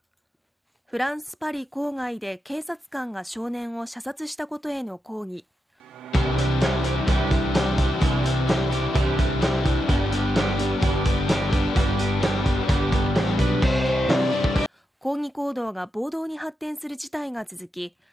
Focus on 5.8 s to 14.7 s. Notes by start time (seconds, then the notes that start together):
6.14 C2 C3 E3 G3 C4 D4 E4 G4, kick, closed hi-hat
6.37 G3 C4 D4 E4 G4, closed hi-hat
6.60 E3 G3 C4 D4 E4 G4, snare, closed hi-hat
6.83 G3 D4 E4 G4, closed hi-hat
6.88 C4
7.07 C2 C3 E3 G3 C4 D4 E4 G4, kick, closed hi-hat
7.30 G3 D4 E4 G4, kick, closed hi-hat
7.35 C4
7.53 E3 G3 C4 D4 E4 G4, snare, closed hi-hat
7.77 E3 G3 D4 E4 G4, kick, closed hi-hat
7.82 C4
8.00 C2 C3 E3 G3 C4 E4 G4, kick, closed hi-hat
8.04 D4
8.23 G3 D4 E4 G4, closed hi-hat
8.28 C4
8.47 E3 G3 C4 D4 E4 G4, snare, closed hi-hat
8.70 G3 D4 E4 G4, closed hi-hat
8.75 C4
8.93 C2 C3 E3 G3 C4 D4 E4 G4, kick, closed hi-hat
9.17 G3 C4 D4 E4 G4, kick, closed hi-hat
9.40 E3 G3 C4 E4 G4, snare, closed hi-hat
9.44 D4
9.64 E3 G3 D4 E4 G4, kick, closed hi-hat
9.69 C4
9.88 G1 G2 D3 G3 B3 D4 G4, kick, closed hi-hat
10.11 G3 B3 D4 G4, closed hi-hat
10.35 G3 B3 D4 G4, snare, closed hi-hat
10.57 G3 B3 D4 G4, closed hi-hat
10.80 G1 G2 D3 G3 B3 D4 G4, kick, closed hi-hat
11.04 G3 B3 D4 G4, kick, closed hi-hat
11.26 G3 B3 D4 G4, snare, closed hi-hat
11.50 G3 B3 D4 G4, kick, closed hi-hat
11.55 B3
11.74 G1 G2 D3 G3 B3 D4 G4, kick, closed hi-hat
11.97 G3 B3 D4 G4, closed hi-hat
12.20 G3 B3 D4 G4, snare, closed hi-hat
12.43 G3 B3 D4 G4, kick, closed hi-hat
12.67 G1 G2 D3 G3 B3 D4 G4, kick, closed hi-hat
12.91 G1 G3 B3 D4 G4, kick, closed hi-hat
13.14 A1 G3 B3 D4 G4, snare, closed hi-hat
13.37 B1 G3 B3 D4 G4 B4, kick, closed hi-hat
13.61 C2 C3 E3 C5 E5 D6, kick, crash
13.85 E3 C4 G4
14.08 C3 E3 D4 D5, snare, open hi-hat
14.31 G3 C4
14.44 kick
14.55 E3 D4 G4 E5, kick, open hi-hat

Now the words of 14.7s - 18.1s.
抗議行動が暴動に発展する事態が続き